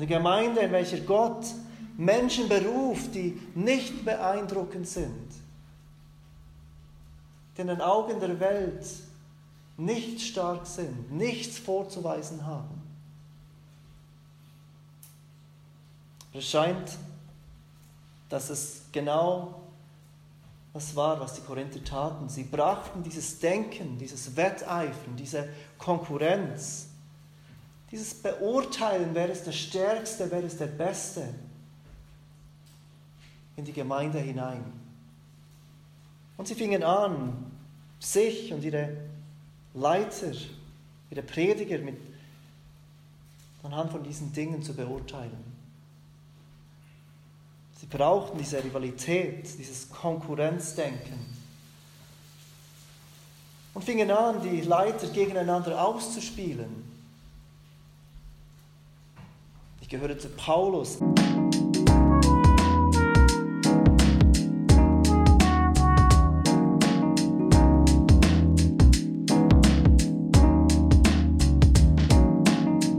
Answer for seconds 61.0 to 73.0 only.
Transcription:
Already playing: tine electric piano D#3 E3 F#3 A#3 C#4 D#4
61.17 tine electric piano A#3 C#4, snare, closed hi-hat
61.37 tine electric piano D#4
61.52 closed hi-hat
61.74 tine electric piano D#4 F#4, closed hi-hat
61.87 fingered electric bass C#2, tine electric piano E3 G#3 B3 C#4 D#4, kick, closed hi-hat, maracas
62.09 muted trumpet C#5
62.23 muted trumpet B4, closed hi-hat, maracas
62.44 fingered electric bass E2, kick, closed hi-hat
62.58 snare, closed hi-hat, maracas
62.92 muted trumpet A#4, closed hi-hat, maracas
63.15 fingered electric bass B1, kick, closed hi-hat
63.28 closed hi-hat, maracas
63.63 tine electric piano D#3 G#3 B3 C#4 D#4, closed hi-hat, maracas
63.70 tine electric piano E3
63.86 fingered electric bass C#2, kick
63.99 snare, closed hi-hat, maracas
64.21 kick
64.34 closed hi-hat, maracas
64.69 fingered electric bass D#2, tine electric piano D#3 F#3 A#3 C#4 D4, kick, closed hi-hat, maracas
64.78 tine electric piano D#4
65.05 muted trumpet G#4, closed hi-hat, maracas
65.26 kick, closed hi-hat
65.39 muted trumpet F#4, snare, closed hi-hat, maracas
65.75 fingered electric bass C#2, muted trumpet F#4, closed hi-hat, maracas
65.97 kick, closed hi-hat
66.10 fingered electric bass D#2, kick, closed hi-hat, maracas
66.45 tine electric piano D#3 E3 A#3 C#4 D#4, closed hi-hat, maracas
66.52 tine electric piano F#3
66.81 tine electric piano A#3 C#4, snare, closed hi-hat, maracas
67.02 tine electric piano D#4
67.17 closed hi-hat, maracas
67.39 tine electric piano D#4 F#4
67.52 fingered electric bass C#2, tine electric piano E3 G#3 B3 C#4 D#4, kick, closed hi-hat, maracas
67.87 closed hi-hat, maracas
68.09 fingered electric bass E2, kick, closed hi-hat
68.23 snare, closed hi-hat, maracas
68.57 closed hi-hat, maracas
68.80 fingered electric bass B1, kick, closed hi-hat
68.93 closed hi-hat, maracas
69.28 tine electric piano D#3 G#3 B3 C#4 D#4, closed hi-hat, maracas
69.35 tine electric piano E3
69.51 fingered electric bass C#2, kick
69.63 snare, closed hi-hat, maracas
69.85 kick
69.99 closed hi-hat, maracas
70.34 fingered electric bass D#2, tine electric piano D#3 F#3 A#3 C#4 D4, kick, closed hi-hat, maracas
70.43 tine electric piano D#4
70.70 closed hi-hat, maracas
70.91 kick, closed hi-hat
71.04 snare, closed hi-hat, maracas
71.40 fingered electric bass C#2, closed hi-hat, maracas
71.62 kick, closed hi-hat
71.75 fingered electric bass D#2, kick, closed hi-hat, maracas
71.98 snare
72.09 tine electric piano D#3 E3 A#3 C#4 D#4, kick, closed hi-hat, maracas
72.16 tine electric piano F#3
72.46 tine electric piano A#3 C#4, snare, closed hi-hat, maracas
72.67 tine electric piano D#4
72.81 closed hi-hat, maracas

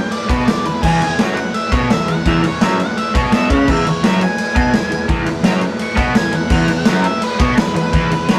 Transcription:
Already playing: lead electric guitar G5
0.11 transistor combo organ G#4 B4 E5, lead electric guitar D5, ride
0.29 overdriven electric guitar B2 B3, lead electric guitar B4, kick, ride
0.45 overdriven electric guitar E2, transistor combo organ G#4 B4 E5, lead electric guitar D5, snare, ride
0.65 overdriven electric guitar E2, lead electric guitar B4, ride
0.82 overdriven electric guitar E2 E3, lead electric guitar G#4, transistor combo organ G#4 B4 E5, kick, crash
1.02 overdriven electric guitar E2, ride
1.17 overdriven electric guitar F#2 F#3, transistor combo organ G#4 B4 E5, snare, ride
1.35 lead electric guitar F#5, ride
1.54 transistor combo organ G#4 B4 E5, lead electric guitar E5, ride
1.72 overdriven electric guitar B2 B3, lead electric guitar C#5, kick, ride
1.88 overdriven electric guitar E2, transistor combo organ G#4 B4 E5, snare, ride
1.93 lead electric guitar E5
2.08 overdriven electric guitar E2, lead electric guitar F#5, ride
2.26 overdriven electric guitar E2 E3, transistor combo organ G#4 B4 E5, lead electric guitar E5, kick, ride
2.44 overdriven electric guitar E2, lead electric guitar C#5, ride
2.59 overdriven electric guitar F#2 F#3, transistor combo organ G#4 B4 E5, lead electric guitar E5, snare, ride
2.80 lead electric guitar F#5, ride
2.95 transistor combo organ G#4 B4 E5, lead electric guitar E5, ride
3.15 overdriven electric guitar B2 B3, lead electric guitar C#5, kick, ride
3.31 overdriven electric guitar B2 B3, transistor combo organ G#4 B4 E5, lead electric guitar E5, snare, ride
3.49 overdriven electric guitar C#3 C#4, lead electric guitar F#5, kick, ride
3.68 overdriven electric guitar E2 E3, transistor combo organ G#4 B4 E5, lead electric guitar E5, kick, crash
3.86 overdriven electric guitar E2, lead electric guitar C#5, ride
4.03 overdriven electric guitar F#2 F#3, transistor combo organ G#4 B4 E5, lead electric guitar E5, snare, ride
4.21 lead electric guitar G#5, ride
4.38 transistor combo organ G#4 B4 E5, ride
4.55 overdriven electric guitar B2 B3, kick, ride
4.73 overdriven electric guitar E2, transistor combo organ G#4 B4 E5, snare, ride
4.91 overdriven electric guitar E2, ride
5.08 overdriven electric guitar E2 E3, transistor combo organ G#4 B4 E5, kick, ride
5.26 overdriven electric guitar E2, ride
5.43 overdriven electric guitar F#2 F#3, transistor combo organ G#4 B4 E5, snare, ride
5.61 ride
5.79 transistor combo organ G#4 B4 E5, lead electric guitar C#6, ride
5.96 overdriven electric guitar B2 B3, lead electric guitar B5, kick, ride
6.14 overdriven electric guitar E2, transistor combo organ G#4 B4 E5, lead electric guitar G#5, snare, ride
6.33 overdriven electric guitar E2, lead electric guitar F#5, ride
6.50 overdriven electric guitar E2 E3, transistor combo organ G#4 B4 E5, kick, crash
6.68 overdriven electric guitar E2, ride
6.86 overdriven electric guitar F#2 F#3, transistor combo organ G#4 B4 E5, snare, ride
7.04 lead electric guitar E5, ride
7.22 transistor combo organ G#4 B4 E5, lead electric guitar B4, ride
7.40 overdriven electric guitar B2 B3, lead electric guitar C#5, kick, ride
7.58 overdriven electric guitar E2, transistor combo organ G#4 B4, lead electric guitar B4, snare, ride
7.62 transistor combo organ E5
7.75 overdriven electric guitar E2, lead electric guitar B4, ride
7.93 overdriven electric guitar E2 E3, transistor combo organ G#4 B4 E5, kick, ride
8.11 overdriven electric guitar E2, ride
8.28 overdriven electric guitar F#2 F#3, transistor combo organ G#4 B4 E5, snare, ride

